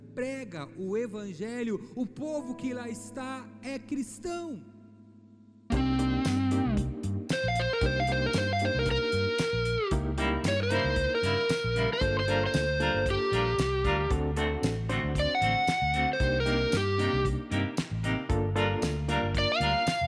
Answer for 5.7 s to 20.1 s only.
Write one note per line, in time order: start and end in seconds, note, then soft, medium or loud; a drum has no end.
5.72 6.17 C2 medium
5.72 5.92 A#3 medium
5.72 5.92 D4 medium
5.72 5.92 D#4 medium
5.72 5.92 G4 medium
5.72 kick loud
5.72 closed hi-hat medium
5.77 6.76 C4 loud
5.99 6.37 A#3 medium
5.99 6.37 D4 medium
5.99 6.37 D#4 medium
5.99 6.37 G4 medium
5.99 closed hi-hat medium
6.25 6.59 G2 medium
6.25 snare loud
6.25 closed hi-hat medium
6.25 tambourine loud
6.51 7.26 A#3 medium
6.51 7.26 D4 medium
6.51 7.26 D#4 medium
6.51 7.26 G4 medium
6.51 closed hi-hat medium
6.66 6.88 C2 medium
6.77 kick medium
6.77 closed hi-hat medium
7.03 7.16 G2 medium
7.03 closed hi-hat medium
7.29 7.45 C5 loud
7.29 muted fingered electric bass stroke soft
7.29 snare loud
7.29 closed hi-hat medium
7.29 tambourine loud
7.44 7.66 A#1 medium
7.48 7.58 F5 loud
7.55 closed hi-hat medium
7.60 7.72 C5 medium
7.73 7.83 A#4 medium
7.81 8.26 C2 loud
7.81 8.02 A#3 medium
7.81 8.02 D4 medium
7.81 8.02 D#4 medium
7.81 8.02 G4 medium
7.81 kick medium
7.81 closed hi-hat medium
7.86 7.98 C5 medium
8.00 8.10 F5 medium
8.07 8.46 A#3 medium
8.07 8.46 D4 medium
8.07 8.46 D#4 medium
8.07 8.46 G4 medium
8.07 closed hi-hat medium
8.12 8.24 C5 medium
8.26 8.36 A#4 medium
8.33 8.68 G2 medium
8.33 snare loud
8.33 closed hi-hat medium
8.33 tambourine loud
8.38 8.50 C5 loud
8.53 8.62 F5 loud
8.59 9.36 A#3 medium
8.59 9.36 D4 medium
8.59 9.35 D#4 medium
8.59 9.35 G4 medium
8.59 closed hi-hat medium
8.65 8.77 C5 medium
8.75 8.97 C2 medium
8.79 8.89 A#4 medium
8.86 kick medium
8.86 closed hi-hat medium
8.91 9.91 A#4 loud
9.12 9.25 G2 medium
9.12 closed hi-hat medium
9.38 muted fingered electric bass stroke soft
9.38 snare loud
9.38 closed hi-hat medium
9.38 tambourine loud
9.53 9.75 A#1 medium
9.65 closed hi-hat medium
9.91 10.36 C#2 medium
9.91 10.11 A#3 medium
9.91 10.11 D#4 medium
9.91 10.11 E4 medium
9.91 10.11 G4 medium
9.91 kick loud
9.91 closed hi-hat medium
10.18 10.34 C#3 medium
10.18 10.35 G3 medium
10.18 10.56 A#3 medium
10.18 10.35 A#3 medium
10.18 10.56 D#4 medium
10.18 10.56 E4 medium
10.18 10.36 E4 medium
10.18 10.56 G4 loud
10.18 closed hi-hat medium
10.44 10.78 G2 medium
10.44 snare loud
10.44 closed hi-hat medium
10.44 tambourine loud
10.48 10.60 C#5 medium
10.63 11.11 C5 loud
10.70 10.87 C#3 medium
10.70 10.87 G3 medium
10.70 11.44 A#3 medium
10.70 10.88 A#3 medium
10.70 11.45 D#4 medium
10.70 11.45 E4 medium
10.70 10.88 E4 medium
10.70 11.44 A#4 medium
10.70 closed hi-hat medium
10.84 11.06 C#2 medium
10.96 kick medium
10.96 closed hi-hat medium
11.15 11.89 A#4 medium
11.23 11.35 G2 medium
11.23 11.39 C#3 medium
11.23 11.40 G3 medium
11.23 11.40 A#3 medium
11.23 11.40 E4 medium
11.23 closed hi-hat medium
11.49 muted fingered electric bass stroke soft
11.49 snare loud
11.49 closed hi-hat medium
11.49 tambourine loud
11.64 11.86 A#1 medium
11.75 11.92 C#3 medium
11.75 11.92 G3 medium
11.75 11.93 A#3 medium
11.75 11.93 E4 medium
11.75 closed hi-hat medium
11.93 12.17 C5 medium
12.01 12.45 G1 medium
12.01 12.20 A#3 medium
12.01 12.20 D4 medium
12.01 12.20 F4 medium
12.01 12.20 A4 medium
12.01 kick loud
12.01 closed hi-hat medium
12.20 12.43 C5 loud
12.28 12.44 G3 medium
12.28 12.66 A#3 medium
12.28 12.66 D4 medium
12.28 12.44 D4 medium
12.28 12.66 F4 medium
12.28 12.45 F4 medium
12.28 12.66 A4 medium
12.28 12.45 A#4 medium
12.28 closed hi-hat medium
12.46 13.06 C5 medium
12.54 12.88 D2 medium
12.54 snare loud
12.54 closed hi-hat medium
12.54 tambourine loud
12.80 12.96 G3 medium
12.80 13.54 A#3 medium
12.80 13.54 D4 medium
12.80 12.97 D4 medium
12.80 13.54 F4 medium
12.80 12.97 F4 medium
12.80 13.54 A4 medium
12.80 12.98 A#4 medium
12.80 closed hi-hat medium
12.94 13.16 G1 medium
13.06 kick medium
13.06 closed hi-hat medium
13.10 14.10 G4 loud
13.32 13.55 A#1 medium
13.32 13.49 G3 medium
13.32 13.49 D4 medium
13.32 13.50 F4 medium
13.32 13.50 A#4 medium
13.32 closed hi-hat medium
13.58 13.82 C2 medium
13.58 snare loud
13.58 closed hi-hat medium
13.58 tambourine loud
13.84 14.08 D2 medium
13.84 14.01 G3 medium
13.84 14.01 D4 medium
13.84 14.02 F4 medium
13.84 14.02 A#4 medium
13.84 kick medium
13.84 closed hi-hat medium
14.10 14.55 D2 medium
14.10 14.30 C4 medium
14.10 14.30 D4 medium
14.10 14.30 F#4 medium
14.10 14.30 A4 medium
14.10 kick loud
14.10 closed hi-hat medium
14.36 14.53 D3 medium
14.36 14.54 A3 medium
14.36 14.75 C4 medium
14.36 14.54 C4 medium
14.36 14.75 D4 medium
14.36 14.75 F#4 medium
14.36 14.55 F#4 medium
14.36 14.75 A4 loud
14.36 closed hi-hat medium
14.62 14.97 A1 medium
14.62 snare loud
14.62 closed hi-hat medium
14.62 tambourine loud
14.89 15.06 D3 medium
14.89 15.06 A3 medium
14.89 15.63 C4 medium
14.89 15.06 C4 medium
14.89 15.63 D4 medium
14.89 15.64 F#4 medium
14.89 15.07 F#4 loud
14.89 15.64 C5 medium
14.89 closed hi-hat medium
15.03 15.25 D2 medium
15.15 kick medium
15.15 closed hi-hat medium
15.19 15.31 D5 loud
15.35 16.08 F#5 loud
15.41 15.53 A1 medium
15.41 15.58 D3 medium
15.41 15.58 A3 medium
15.41 15.59 C4 medium
15.41 15.59 F#4 medium
15.41 closed hi-hat medium
15.67 muted fingered electric bass stroke soft
15.67 snare loud
15.67 closed hi-hat medium
15.67 tambourine loud
15.82 16.04 D2 medium
15.93 16.10 D3 medium
15.93 16.11 A3 medium
15.93 16.11 C4 medium
15.93 16.12 F#4 medium
15.93 closed hi-hat medium
16.13 16.36 C5 medium
16.20 16.64 C2 medium
16.20 16.39 A#3 medium
16.20 16.39 D4 medium
16.20 16.39 D#4 medium
16.20 16.39 G4 medium
16.20 kick loud
16.20 closed hi-hat medium
16.40 16.74 A#4 medium
16.46 16.63 C3 medium
16.46 16.84 A#3 medium
16.46 16.63 A#3 medium
16.46 16.84 D4 medium
16.46 16.84 D#4 medium
16.46 16.64 D#4 medium
16.46 16.84 G4 medium
16.46 16.64 G4 medium
16.46 closed hi-hat medium
16.72 17.07 G2 medium
16.72 snare loud
16.72 closed hi-hat medium
16.72 tambourine loud
16.77 17.25 G4 loud
16.98 17.15 C3 medium
16.98 17.73 A#3 medium
16.98 17.16 A#3 medium
16.98 17.73 D4 medium
16.98 17.73 D#4 medium
16.98 17.16 D#4 medium
16.98 17.73 G4 medium
16.98 17.16 G4 medium
16.98 closed hi-hat medium
17.13 17.35 C2 medium
17.25 kick medium
17.25 closed hi-hat medium
17.50 17.63 G2 medium
17.50 17.67 C3 medium
17.50 17.68 A#3 medium
17.50 17.68 D#4 medium
17.50 17.69 G4 medium
17.50 closed hi-hat medium
17.77 muted fingered electric bass stroke soft
17.77 snare loud
17.77 closed hi-hat medium
17.77 tambourine loud
17.91 18.13 A1 medium
18.03 18.20 C3 medium
18.03 18.20 A#3 medium
18.03 18.21 D#4 medium
18.03 18.21 G4 loud
18.03 closed hi-hat medium
18.29 18.74 G1 loud
18.29 18.49 A#3 medium
18.29 18.49 D4 medium
18.29 18.49 F4 medium
18.29 18.49 A4 loud
18.29 kick loud
18.29 closed hi-hat medium
18.55 18.73 G3 medium
18.55 18.94 A#3 medium
18.55 18.94 D4 medium
18.55 18.73 D4 medium
18.55 18.94 F4 medium
18.55 18.73 F4 medium
18.55 18.94 A4 loud
18.55 18.74 A#4 medium
18.55 closed hi-hat medium
18.82 19.16 D2 medium
18.82 snare loud
18.82 closed hi-hat medium
18.82 tambourine loud
19.08 19.25 G3 medium
19.08 19.83 A#3 medium
19.08 19.83 D4 medium
19.08 19.25 D4 medium
19.08 19.83 F4 medium
19.08 19.26 F4 medium
19.08 19.83 A#4 medium
19.08 19.26 A#4 medium
19.08 closed hi-hat medium
19.23 19.45 G1 medium
19.35 19.50 D5 loud
19.35 kick medium
19.35 closed hi-hat medium
19.52 20.07 F5 loud
19.60 19.72 D2 medium
19.60 19.77 G3 medium
19.60 19.78 D4 medium
19.60 19.78 F4 medium
19.60 19.79 A#4 medium
19.60 closed hi-hat medium
19.86 muted fingered electric bass stroke soft
19.86 snare loud
19.86 closed hi-hat medium
19.86 tambourine loud
20.01 20.07 F1 medium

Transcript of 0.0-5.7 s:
prega o evangelho, o povo que lá está é cristão?